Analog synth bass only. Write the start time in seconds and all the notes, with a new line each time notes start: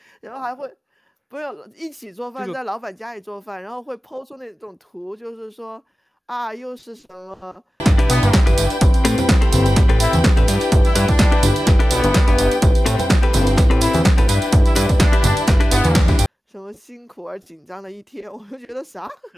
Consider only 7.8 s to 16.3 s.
7.86 G1
7.99 B1
8.10 B1
8.23 G1
8.47 G1
8.58 G1
8.81 A1
9.05 A2
9.53 G1
9.77 A1
9.90 A1
10.14 E2
10.38 A1
10.49 G2
10.72 G1
10.85 G2
10.96 G2
11.44 G1
11.67 G1
11.80 B1
11.91 B1
12.04 G1
12.28 G1
12.39 G1
12.63 A1
12.86 A2
13.34 G1
13.57 A1
13.71 A1
13.94 E2
14.18 A1
14.29 G2
14.53 G1
14.66 G2
14.76 G2
15.24 G1
15.48 G1
15.61 G1
15.72 G1
15.85 E2
16.19 G1